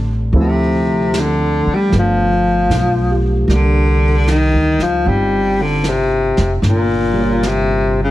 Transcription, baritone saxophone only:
0, 0, Header, 1, 2, 480
1, 0, Start_track
1, 0, Tempo, 790514
1, 199, Time_signature, 4, 2, 24, 8
1, 4920, End_track
2, 0, Start_track
2, 0, Title_t, "Baritone saxophone"
2, 0, Program_c, 0, 67
2, 238, Note_on_c, 0, 48, 62
2, 729, Note_on_c, 0, 50, 71
2, 739, Note_off_c, 0, 48, 0
2, 1058, Note_on_c, 0, 55, 62
2, 1067, Note_off_c, 0, 50, 0
2, 1189, Note_off_c, 0, 55, 0
2, 1204, Note_on_c, 0, 53, 71
2, 1957, Note_off_c, 0, 53, 0
2, 2144, Note_on_c, 0, 50, 73
2, 2613, Note_on_c, 0, 51, 75
2, 2622, Note_off_c, 0, 50, 0
2, 2931, Note_on_c, 0, 53, 67
2, 2940, Note_off_c, 0, 51, 0
2, 3083, Note_on_c, 0, 55, 75
2, 3093, Note_off_c, 0, 53, 0
2, 3408, Note_on_c, 0, 50, 71
2, 3417, Note_off_c, 0, 55, 0
2, 3573, Note_on_c, 0, 48, 66
2, 3583, Note_off_c, 0, 50, 0
2, 3965, Note_off_c, 0, 48, 0
2, 4057, Note_on_c, 0, 46, 70
2, 4534, Note_on_c, 0, 48, 67
2, 4544, Note_off_c, 0, 46, 0
2, 4853, Note_off_c, 0, 48, 0
2, 4873, Note_on_c, 0, 49, 56
2, 4920, Note_off_c, 0, 49, 0
2, 4920, End_track
0, 0, End_of_file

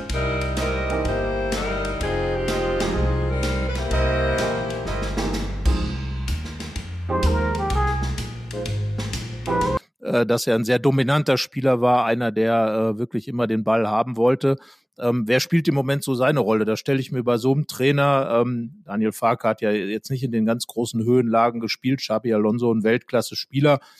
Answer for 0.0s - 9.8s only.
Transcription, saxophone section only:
0, 0, Header, 1, 2, 480
1, 0, Start_track
1, 0, Key_signature, -4, "minor"
1, 0, Tempo, 475813
1, 105, Time_signature, 4, 2, 24, 8
1, 9859, End_track
2, 0, Start_track
2, 0, Title_t, "Saxophone section"
2, 0, Program_c, 0, 65
2, 140, Note_on_c, 0, 55, 80
2, 140, Note_on_c, 0, 70, 91
2, 142, Note_on_c, 0, 63, 82
2, 143, Note_on_c, 0, 64, 86
2, 569, Note_off_c, 0, 55, 0
2, 569, Note_off_c, 0, 70, 0
2, 571, Note_off_c, 0, 63, 0
2, 571, Note_off_c, 0, 64, 0
2, 614, Note_on_c, 0, 55, 71
2, 617, Note_on_c, 0, 63, 73
2, 617, Note_on_c, 0, 64, 77
2, 619, Note_on_c, 0, 70, 92
2, 1046, Note_off_c, 0, 55, 0
2, 1047, Note_off_c, 0, 63, 0
2, 1047, Note_off_c, 0, 64, 0
2, 1049, Note_off_c, 0, 70, 0
2, 1092, Note_on_c, 0, 64, 83
2, 1092, Note_on_c, 0, 67, 88
2, 1093, Note_on_c, 0, 58, 84
2, 1097, Note_on_c, 0, 72, 95
2, 1557, Note_off_c, 0, 64, 0
2, 1557, Note_off_c, 0, 67, 0
2, 1558, Note_off_c, 0, 58, 0
2, 1560, Note_off_c, 0, 72, 0
2, 1574, Note_on_c, 0, 70, 87
2, 1575, Note_on_c, 0, 63, 73
2, 1575, Note_on_c, 0, 64, 80
2, 1576, Note_on_c, 0, 55, 82
2, 2006, Note_off_c, 0, 63, 0
2, 2006, Note_off_c, 0, 64, 0
2, 2006, Note_off_c, 0, 70, 0
2, 2007, Note_off_c, 0, 55, 0
2, 2049, Note_on_c, 0, 63, 86
2, 2052, Note_on_c, 0, 68, 92
2, 2053, Note_on_c, 0, 53, 77
2, 2055, Note_on_c, 0, 60, 77
2, 2361, Note_off_c, 0, 63, 0
2, 2363, Note_off_c, 0, 53, 0
2, 2363, Note_off_c, 0, 68, 0
2, 2364, Note_off_c, 0, 60, 0
2, 2378, Note_on_c, 0, 63, 81
2, 2379, Note_on_c, 0, 53, 77
2, 2380, Note_on_c, 0, 67, 92
2, 2385, Note_on_c, 0, 60, 82
2, 2843, Note_off_c, 0, 63, 0
2, 2844, Note_off_c, 0, 53, 0
2, 2844, Note_off_c, 0, 67, 0
2, 2847, Note_off_c, 0, 60, 0
2, 2864, Note_on_c, 0, 60, 70
2, 2865, Note_on_c, 0, 53, 74
2, 2869, Note_on_c, 0, 68, 84
2, 2871, Note_on_c, 0, 63, 72
2, 3323, Note_off_c, 0, 63, 0
2, 3326, Note_off_c, 0, 60, 0
2, 3327, Note_off_c, 0, 53, 0
2, 3328, Note_off_c, 0, 68, 0
2, 3333, Note_on_c, 0, 55, 78
2, 3335, Note_on_c, 0, 63, 78
2, 3337, Note_on_c, 0, 70, 91
2, 3338, Note_on_c, 0, 60, 71
2, 3705, Note_off_c, 0, 55, 0
2, 3706, Note_off_c, 0, 63, 0
2, 3707, Note_off_c, 0, 60, 0
2, 3707, Note_off_c, 0, 70, 0
2, 3721, Note_on_c, 0, 71, 60
2, 3802, Note_off_c, 0, 71, 0
2, 3814, Note_on_c, 0, 64, 86
2, 3815, Note_on_c, 0, 67, 87
2, 3816, Note_on_c, 0, 58, 82
2, 3817, Note_on_c, 0, 72, 94
2, 5396, Note_off_c, 0, 64, 0
2, 5397, Note_off_c, 0, 58, 0
2, 5397, Note_off_c, 0, 67, 0
2, 5398, Note_off_c, 0, 72, 0
2, 9859, End_track
0, 0, End_of_file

